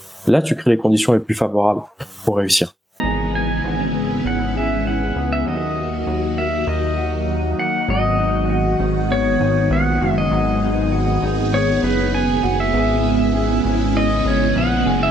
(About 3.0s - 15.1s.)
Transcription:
Already playing: clean electric guitar B3 D#4, pedal steel guitar A#5
3.03 analog synth bass G#1, string machine C#3 G#3 B3 E4, clean electric guitar E3 G#4
3.34 clean electric guitar B3, pedal steel guitar G#5
3.64 analog synth bass G#1, clean electric guitar B3
3.80 clean electric guitar C#4
3.95 clean electric guitar B3
4.25 analog synth bass G#1, clean electric guitar C#4, pedal steel guitar F#5
4.55 clean electric guitar G#4, pedal steel guitar E5
4.85 clean electric guitar C#4, pedal steel guitar F#5
5.16 analog synth bass C#2, clean electric guitar B3
5.33 pedal steel guitar E5
5.45 analog synth bass D#2, string machine D#3 F#3 A#3 F#4, clean electric guitar F#3 F#4, pedal steel guitar D#5
5.77 clean electric guitar A#3
6.07 analog synth bass D#2
6.38 clean electric guitar A#3, pedal steel guitar E5
6.67 analog synth bass D#2, clean electric guitar D#4, pedal steel guitar D#5
6.98 clean electric guitar F#4
7.28 clean electric guitar D#4
7.58 clean electric guitar A#3, pedal steel guitar F#5
7.87 analog synth bass G#1, string machine D#3 G#3 B3 F#4, clean electric guitar F#3 F#4, pedal steel guitar D#5
8.19 clean electric guitar D#4
8.50 clean electric guitar F#4
8.80 analog synth bass G#1, clean electric guitar D#4
9.10 clean electric guitar B3, pedal steel guitar C#5
9.40 analog synth bass G#1, clean electric guitar D#4
9.70 analog synth bass A#1, clean electric guitar B3, pedal steel guitar F#5
10.01 analog synth bass F#1, clean electric guitar F#4
10.18 pedal steel guitar D#5
10.31 analog synth bass G#1, clean electric guitar F#3 F#4, string machine G#4
10.62 clean electric guitar D#4
10.92 clean electric guitar F#4
11.22 analog synth bass G#1, clean electric guitar D#4
11.53 clean electric guitar B3, pedal steel guitar C#5
11.83 analog synth bass F#1, clean electric guitar D#4, pedal steel guitar B4
12.14 clean electric guitar B3, pedal steel guitar G#5
12.43 analog synth bass F#1, clean electric guitar F#4
12.60 pedal steel guitar E5
12.73 analog synth bass G#1, string machine C#3 G#3 E4, clean electric guitar B3 G#4
13.05 clean electric guitar C#4
13.35 clean electric guitar G#4
13.65 analog synth bass G#1, clean electric guitar C#4
13.96 clean electric guitar B3, pedal steel guitar D#5
14.25 analog synth bass G#1, clean electric guitar C#4, pedal steel guitar C#5
14.56 analog synth bass A#1, clean electric guitar B3, pedal steel guitar F#5
14.86 analog synth bass F#1, clean electric guitar G#4
15.03 pedal steel guitar E5

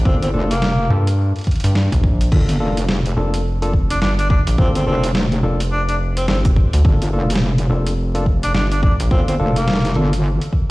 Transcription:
0.05 wobble bass G1, tine electric piano A#3 D4 F4 A4, tenor saxophone C4, kick
0.22 tenor saxophone C4, closed hi-hat
0.34 wobble bass F1, tine electric piano A#3 D4 F4 A4
0.51 tenor saxophone A#3, closed hi-hat
0.62 snare
0.90 analog synth bass G2, tine electric piano A#3 D4 F4 A4
1.07 closed hi-hat
1.36 closed hi-hat
1.39 closed hi-hat
1.41 closed hi-hat
1.44 closed hi-hat
1.47 kick, closed hi-hat
1.51 closed hi-hat
1.56 closed hi-hat
1.60 analog synth bass G2, closed hi-hat
1.64 closed hi-hat
1.75 snare
1.92 analog synth bass A#1, kick, closed hi-hat
2.04 kick
2.21 closed hi-hat
2.32 wobble bass G1, tine electric piano A#3 D4 F4 A4, kick, crash
2.49 closed hi-hat
2.60 wobble bass F1, tine electric piano A#3 D4 F4 A4
2.77 closed hi-hat
2.89 snare
3.06 closed hi-hat
3.17 analog synth bass F1, tine electric piano A#3 D4 F4 A4
3.34 closed hi-hat
3.62 tine electric piano A#3 D4 F4 A4, closed hi-hat
3.73 kick
3.90 tenor saxophone D4, closed hi-hat
4.02 analog synth bass G1, tenor saxophone D4, snare
4.19 tenor saxophone D4, closed hi-hat
4.30 tenor saxophone D4, kick
4.47 analog synth bass A#1, closed hi-hat
4.58 wobble bass G1, tine electric piano A#3 D4 F4 A4, tenor saxophone C4, kick
4.75 tenor saxophone C4, closed hi-hat
4.86 wobble bass F1, tine electric piano A#3 D4 F4 A4, tenor saxophone C4
5.04 closed hi-hat
5.15 snare
5.32 closed hi-hat
5.43 analog synth bass F1, tine electric piano A#3 D4 F4 A4
5.60 closed hi-hat
5.72 tenor saxophone D4
5.89 tenor saxophone D4, closed hi-hat
6.17 tenor saxophone C4, closed hi-hat
6.28 analog synth bass G1, tenor saxophone C4, snare
6.45 kick, closed hi-hat
6.56 kick
6.73 analog synth bass D2, closed hi-hat
6.85 wobble bass G1, tine electric piano A#3 D4 F4 A4, kick
7.02 closed hi-hat
7.13 wobble bass F1, tine electric piano A#3 D4 F4 A4
7.30 closed hi-hat
7.35 snare
7.58 closed hi-hat
7.70 analog synth bass F1, tine electric piano A#3 D4 F4 A4
7.87 closed hi-hat
8.15 tine electric piano A#3 D4 F4 A4, closed hi-hat
8.26 kick
8.43 tenor saxophone D4, closed hi-hat
8.54 analog synth bass G1, tenor saxophone D4, snare
8.71 tenor saxophone D4, closed hi-hat
8.83 tenor saxophone D4, kick
9.00 analog synth bass A#1, closed hi-hat
9.11 wobble bass G1, tine electric piano A#3 D4 F4 A4, tenor saxophone C4, kick
9.28 tenor saxophone C4, closed hi-hat
9.39 wobble bass F1, tine electric piano A#3 D4 F4 A4
9.56 tenor saxophone A#3, closed hi-hat
9.68 snare
9.73 snare
9.77 snare
9.85 snare, closed hi-hat
9.87 snare
9.92 wobble bass G1, tine electric piano A#3 D4 F4 A4, snare
10.13 closed hi-hat
10.41 closed hi-hat
10.53 kick

